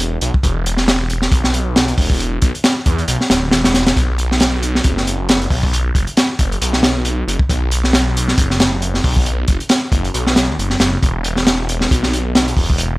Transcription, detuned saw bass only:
Already playing: E1
0.22 B1
0.43 E1
1.32 B1
1.98 E1
2.42 B1
2.86 E2
3.08 B1
3.30 D1
3.52 E1
3.97 B1
4.85 F#1
5.51 B1
5.95 F#1
6.39 F#1
6.61 B1
7.27 F#1
7.49 B1
8.38 F#1
9.04 B1
9.48 F#1
9.92 F#1
10.14 B1
10.48 D#2
10.58 F#1
10.80 F#1
11.02 E1
11.91 B1
12.57 E1

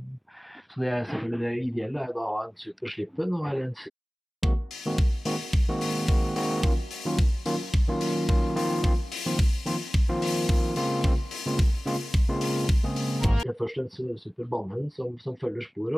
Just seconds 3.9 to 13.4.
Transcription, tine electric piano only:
4.43 D#3 G#3 A#3 C4 F#4
4.86 D#3 G#3 A#3 C4 F#4
5.25 D#3 G#3 A#3 C4 F#4
5.68 D#3 G#3 A#3 C4 F#4
6.08 D#3 G#3 A#3 C4 F#4
6.35 D#3 G#3 A#3 C4 F#4
6.63 D#3 F#3 A#3 C#4 F4
7.05 D#3 F#3 A#3 C#4 F4
7.45 D#3 F#3 A#3 C#4 F4
7.88 D#3 F#3 A#3 C#4 F4
8.28 D#3 F#3 A#3 C#4 F4
8.55 D#3 F3 A#3 C4 F4
8.83 D#3 F3 A#3 C4 F4
9.26 D#3 F3 A#3 C4 F4
9.66 D#3 F3 A#3 C4 F4
10.08 D#3 F3 A#3 C4 F4
10.48 D#3 F3 A#3 C4 F4
10.76 C#3 G#3 A#3 C4 F4
11.03 C#3 G#3 A#3 C4 F4
11.46 C#3 G#3 A#3 C4 F4
11.86 C#3 G#3 A#3 C4 F4
12.29 C#3 G#3 A#3 C4 F4
12.84 C#3 G#3 A#3 C4 G#4
13.23 D#3 G#3 A#3 C4 F#4

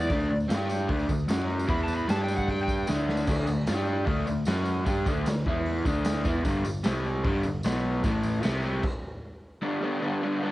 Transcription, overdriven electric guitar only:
0.10 D3 A3 D4
0.30 D3 A3
0.49 G3 D4 G4
0.88 D3 A3 D4
1.08 D3 A3
1.28 F#3 C#4 F#4
1.67 E3 B3 E4
2.07 G3 D4 G4
2.88 D3 A3 D4
3.27 D3 A3 D4
3.47 D3 A3
3.66 G3 D4 G4
4.05 D3 A3 D4
4.27 D3 A3
4.47 F#3 C#4 F#4
4.86 G3 D4 G4
5.06 D3 A3 D4
5.27 D3 A3
5.46 E3 B3 E4
5.85 D3 A3 D4
6.25 E3 B3 E4
6.44 G2 D3 G3
6.65 G2 D3
6.84 C3 G3 C4
7.24 G2 D3 G3
7.45 G2 D3
7.64 B2 F#3 B3
8.04 A2 E3 A3
8.42 C3 G3 C4
9.62 G2 D3 G3 B3 D4
9.81 G2 D3 G3 B3 D4
10.01 G2 D3 G3 B3 D4
10.22 G2 D3 G3 B3 D4
10.41 G2 D3 G3 B3 D4

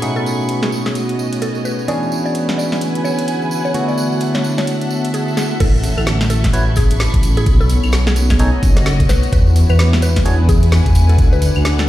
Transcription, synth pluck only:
0.16 A4
0.63 G#4
0.86 G#4
1.42 A4
1.65 B4
1.88 D5
2.26 D5
2.58 D5
3.04 C#5
3.65 C#5
3.88 D5
4.35 C#5
4.58 C#5
5.14 G#4
5.37 G#4
5.60 A4
5.97 A4
6.30 A4
6.77 G#4
7.37 G#4
7.61 A4
8.07 G#4
8.30 G#4
8.86 A4
9.09 B4
9.33 B4
9.70 B4
10.03 B4
10.49 G#4
11.09 A4
11.33 B4
11.79 A4

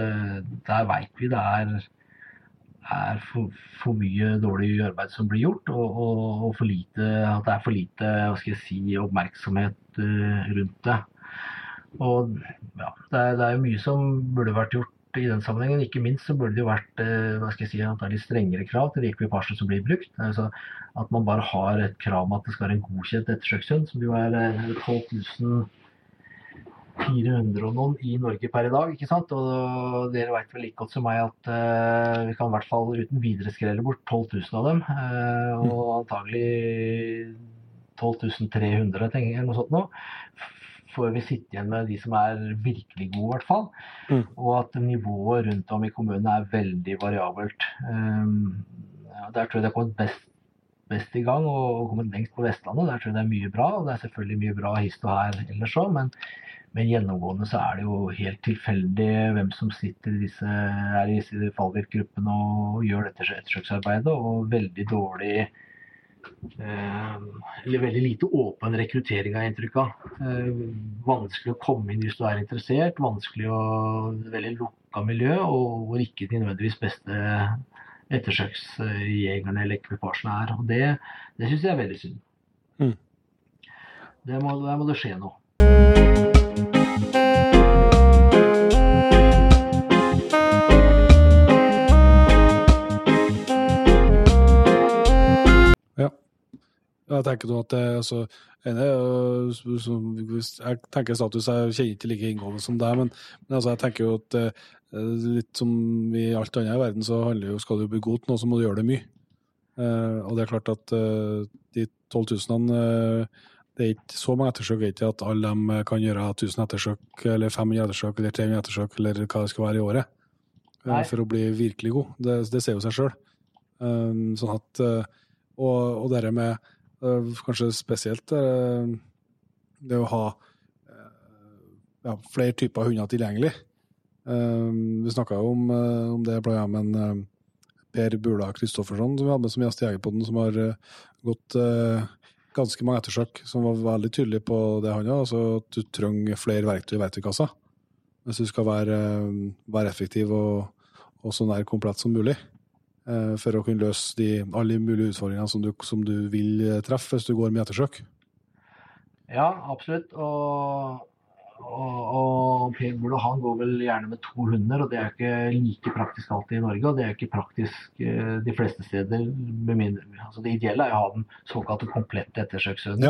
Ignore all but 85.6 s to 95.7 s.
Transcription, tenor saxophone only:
Already playing: G#3
87.14 C4
87.54 A#3
88.34 G#3
88.74 C4
90.33 D#4
90.72 D4
91.51 C4
91.92 D#4
93.49 C4
93.88 A#3
94.10 G#3
94.29 A#3
95.09 C4
95.48 F4

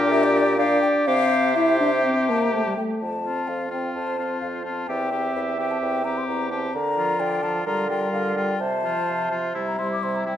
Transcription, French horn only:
Already playing: D4
0.59 D4
1.07 C4
1.56 E4
1.80 D4
2.04 C4
2.29 A#3
2.54 A3
2.67 G3
2.77 A3
3.25 C4
3.72 C4
4.19 C4
4.65 C4
4.89 C4
5.12 C4
5.58 C4
6.05 C4
6.51 C4
6.97 F3
7.43 F3
7.66 G3
7.89 G3
8.36 G3
8.84 F3
9.32 F3
9.56 G3
9.80 G3
10.27 G3

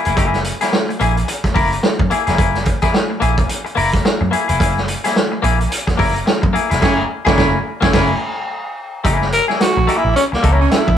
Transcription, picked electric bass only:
0.07 F1
0.17 F#1
1.01 A#1
1.56 F#1
2.00 F#2
2.28 F1
2.39 F#1
3.22 A#1
3.78 F#1
4.21 F#2
4.50 F1
4.60 F#1
5.44 A#1
5.99 F#1
6.43 F#2
6.72 F1
6.82 F#1
7.27 F#1
7.38 F#1
7.83 F#1
7.94 F#1
9.05 F#1
9.77 A#1
10.05 A#1
10.33 muted picked electric bass stroke
10.44 C#2
10.71 muted picked electric bass stroke
10.88 A#1

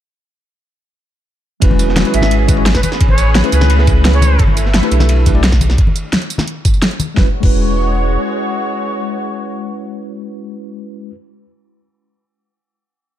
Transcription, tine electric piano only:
1.60 G#3 C#4 E4 F#4 B4
2.04 G#3 C#4 E4 F#4 B4
2.48 G#3 C#4 E4 F#4 B4
2.56 G#3 C#4 E4 F#4 C#5
3.43 A3 C#4 E4 G#4 B4
3.77 A3 C#4 E4 G#4 B4
4.81 A3 D4 E4 G4 B4
5.26 A3 D4 E4 G4 B4
5.34 A3 D4 E4 G4 D5
7.14 G#3 C#4 E4 F#4
7.19 B4
7.40 G#3 C#4 E4 F#4
7.45 B4

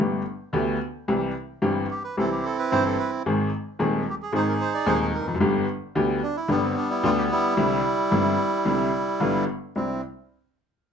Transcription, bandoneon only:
1.91 G4
2.04 B4
2.18 C4 E4 A4
2.32 G4
2.45 A4
2.59 B4
2.72 C5
2.86 A4
2.99 B4
4.10 G4
4.22 G#4
4.35 D#4 G#4 C5
4.48 A#4
4.61 C5
4.74 D5
4.87 C5
5.01 G#4
5.14 A#4
6.22 D4
6.37 E4
6.50 G3 B3 D4
6.63 C4
6.77 D4
6.91 E4
7.04 F4
7.18 G4
7.32 G3 E4
9.77 C4

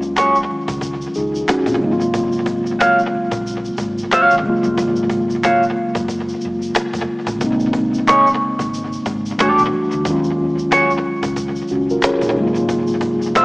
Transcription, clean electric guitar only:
0.16 F#4 G#4 C#5
2.79 F#4 C#5 F5
4.12 F#4 C#5 F5
5.44 F#4 C#5 F5
8.07 D#4 G#4 C#5
9.40 G4 A4 D5
10.71 F#4 G#4 C#5
13.35 F#4 C#5 F5

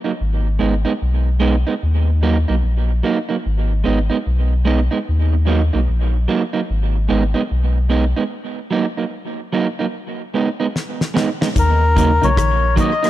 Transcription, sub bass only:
0.21 G#1
0.61 G#1
1.02 B1
1.83 D#2
2.50 B1
2.64 A#1
3.46 G#1
3.87 G#1
4.27 B1
5.09 D#2
5.74 B1
5.89 A#1
6.70 G#1
7.11 G#1
7.51 B1
11.57 D#2
12.23 B1
12.38 A#1

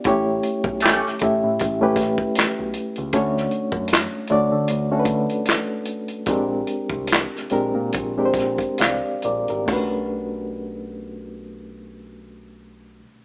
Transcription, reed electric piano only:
0.06 A3 C#4 E4 G4 C#5
1.21 A3 C#4 E4 G4 E5
1.81 A3 C#4 E4 G4 B4
3.14 A3 C#4 D4 F#4 C#5
4.30 A3 D4 F#4 C#5 D5
4.91 A3 C#4 D4 F#4 A4
4.99 B4
6.28 G#3 C4 D4 G4 A#4
7.51 G#3 C4 D4 G4 A#4
8.17 G#3 C4 D4 G4 A#4
8.26 C5
8.80 D5 F5
9.25 A#4 D5
9.50 G4 A#4
9.66 A3 C#4 D4
9.71 F#4 B4

